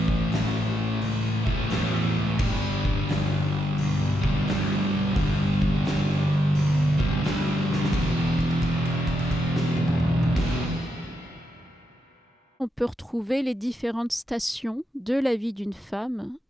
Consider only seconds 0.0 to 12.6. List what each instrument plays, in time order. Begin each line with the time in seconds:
Already playing: picked electric bass A1, distorted electric guitar A2 E3 A3
0.08 kick
0.32 picked electric bass A1, snare, open hi-hat
1.01 picked electric bass C#2, open hi-hat
1.46 distorted electric guitar A2 E3 A3, kick
1.68 distorted electric guitar A2 E3 A3, open hi-hat
1.72 picked electric bass E2, snare
2.18 picked electric bass C#2
2.38 picked electric bass G1, distorted electric guitar G2 D3 G3, kick, crash
2.85 kick
3.09 picked electric bass G1, snare, open hi-hat
3.78 picked electric bass B1, open hi-hat
4.21 distorted electric guitar G2 D3 G3, kick
4.45 picked electric bass D2, distorted electric guitar G2 D3 G3, open hi-hat
4.50 snare
4.93 picked electric bass B1
5.14 picked electric bass G1, distorted electric guitar G2 D3 G3, kick, open hi-hat
5.62 kick
5.85 picked electric bass G1, snare, open hi-hat
6.55 picked electric bass B1, open hi-hat
6.98 distorted electric guitar G2 D3 G3, kick
7.23 picked electric bass D2, distorted electric guitar G2 D3 G3, snare, open hi-hat
7.69 picked electric bass B1, snare
7.85 snare
7.92 picked electric bass E1, distorted electric guitar E2 B2, kick, crash
7.96 distorted electric guitar E3
8.39 kick, crash
8.51 crash
8.62 kick, crash
8.85 crash
9.07 kick, crash
9.19 crash
9.31 kick, crash
9.56 snare
9.77 high tom
9.88 mid tom
10.00 mid tom
10.23 floor tom
10.35 picked electric bass E1, distorted electric guitar E2 B2, kick, snare, crash
10.39 distorted electric guitar E3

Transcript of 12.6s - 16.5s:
on peut retrouver les différentes stations de la vie d'une femme.